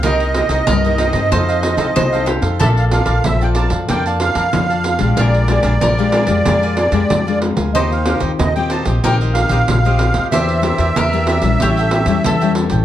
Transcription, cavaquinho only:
X:1
M:4/4
L:1/16
Q:1/4=93
K:Bblyd
V:1 name="Cavaquinho"
[_EBc_e]2 [EBce] [EBce] z [Bce] [EBce] [Bce] [EAcf] [Acf] [EAcf] [EAcf] z [Acf]2 [Acf] | [dfa]2 [Bdfa] [Bdfa] z [dfa] [Bdfa] [dfa] [Bdfa] [dfa] [Bdfa] [Bdfa] z [dfa]2 [dfa] | [DBf_a]2 [DBfa] [DBfa] z [Bfa] [DBfa] [Bfa] [DBfa] [Bfa] [DBfa] [DBfa] z [Bfa]2 [Bfa] | [_EGc_e]2 [EGce] [EGce] z [Gce] [EGce] [Gce] [EGce] [Gce] [EGce] [EGce] z [Gce]2 [Gce] |
[GBde]2 [GBde] [GBde] z [Bde] [GBde] [Bde] [GA^cg] [Acg] [GAcg] [GAcg] z [Acg]2 [Acg] |]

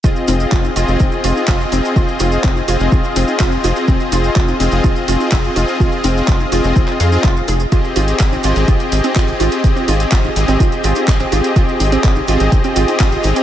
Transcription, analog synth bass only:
X:1
M:4/4
L:1/16
Q:1/4=125
K:Fm
V:1 name="Analog synth bass" clef=bass
F,,, z F,,, z F,,, z F,,, F,,, F,,, z F,,, z F,,, z F,,, z | F,,, z F,,, z F,,, z F,,, F,,, F,,, z F,,, z F,,, z F,,, z | F,,, z F,,, z F,,, z F,,, F,,, z2 F,,, z F,,, z F,,, z | F,,, z F,,, z F,,, z F,,, F,,, F,,, z F,, z F,,, z F,,, z |
A,,, z A,,, z A,,, z A,,, A,,, A,,, z A,,, z A,,, z A,,, z | A,,, z A,,, z A,,, z A,,, A,,, z2 A,,, z A,,, z A,,, z | A,,, z A,,, z A,,, z A,,, A,,, z2 A,,, z A,,, z A,,, z |]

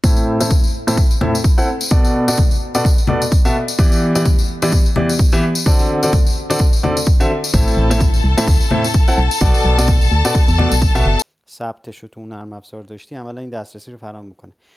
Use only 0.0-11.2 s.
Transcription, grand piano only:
X:1
M:4/4
L:1/16
Q:"Swing 16ths" 1/4=128
K:Ador
V:1 name="Grand piano"
[A,,CEAe]3 [A,,CEAe] z3 [A,,CEAe] z2 [A,,CEAe] z2 [CEAf] z2 | [B,,B,FAd]3 [B,,B,FAd] z3 [B,,B,FAd] z2 [B,,B,FAd] z2 [B,,B,FAe] z2 | [E,B,EGd]3 [E,B,EGd] z3 [E,B,EGd] z2 [E,B,EGd] z2 [E,B,EGe] z2 | [D,CFAd]3 [D,CFAd] z3 [D,CFAd] z2 [D,CFAd] z2 [D,CFAe] z2 |
[A,,CEAe]3 [A,,CEAe] z3 [A,,CEAe] z2 [A,,CEAe] z2 [CEAf] z2 | [B,,B,FAd]3 [B,,B,FAd] z3 [B,,B,FAd] z2 [B,,B,FAd] z2 [B,,B,FAe] z2 |]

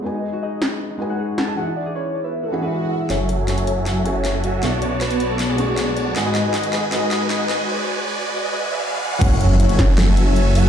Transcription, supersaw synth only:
X:1
M:4/4
L:1/8
Q:1/4=157
K:F#m
V:1 name="Supersaw synth"
z8 | z8 | [F,FAeg]3 [F,FAeg]4 [F,FAeg] | [B,Fcda]3 [B,Fcda]4 [B,Fcda] |
[G,FB^dg]3 [G,FBdg] [G,FBdg]3 [G,FBdg] | [G,FBdg]2 [G,FBdg]2 [G,FBdg] [G,FBdg] [G,FBdg] [G,FBdg] | [F,FAg]3 F,4 [F,FAeg] |]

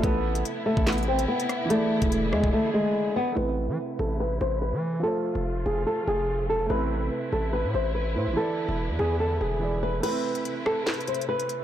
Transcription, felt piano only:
X:1
M:4/4
L:1/8
Q:1/4=144
K:Am
V:1 name="Felt piano"
[A,EAB]8 | [E,E^Gd]8 | [A,CEB]8 | [F,A,Fc]8 |
[A,CEB]6- [A,CEB] [A,EBc] | [E,EBd]6 [E,E^Gd]2 | [A,CEB]8 |]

